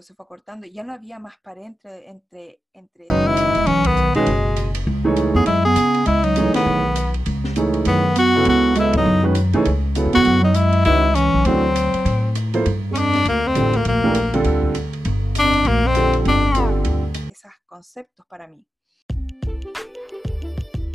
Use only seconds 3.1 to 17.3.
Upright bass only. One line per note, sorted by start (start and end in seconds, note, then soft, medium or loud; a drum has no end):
3.10 3.52 F#1 medium
3.56 3.66 E1 medium
3.67 4.12 B1 medium
4.15 muted upright bass stroke soft
4.27 4.84 F#1 medium
4.87 5.32 C#2 medium
5.34 5.45 F2 medium
5.46 5.74 F#2 medium
5.76 6.04 C#3 medium
6.06 6.51 C#2 medium
6.54 muted upright bass stroke soft
6.66 7.23 B1 medium
7.26 7.83 C#2 medium
7.86 8.43 F#2 medium
8.46 8.91 C#2 medium
8.94 9.05 F2 medium
9.06 9.51 F#2 medium
9.54 9.65 C#3 medium
9.66 10.03 C#2 medium
10.06 10.15 D#2 medium
10.16 10.25 E2 medium
10.25 10.82 F#2 medium
10.85 11.30 C#2 medium
11.34 11.44 B1 medium
11.45 11.90 D2 medium
11.94 muted upright bass stroke soft
12.05 12.62 A2 medium
12.66 13.23 G2 medium
13.25 13.53 D2 medium
13.55 13.83 A1 medium
13.85 14.42 A#1 medium
14.45 15.02 D2 medium
15.05 15.62 G1 medium
15.65 16.22 A#1 medium
16.26 16.82 G1 medium
16.86 17.30 D2 medium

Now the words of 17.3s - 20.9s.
esos conceptos para mí.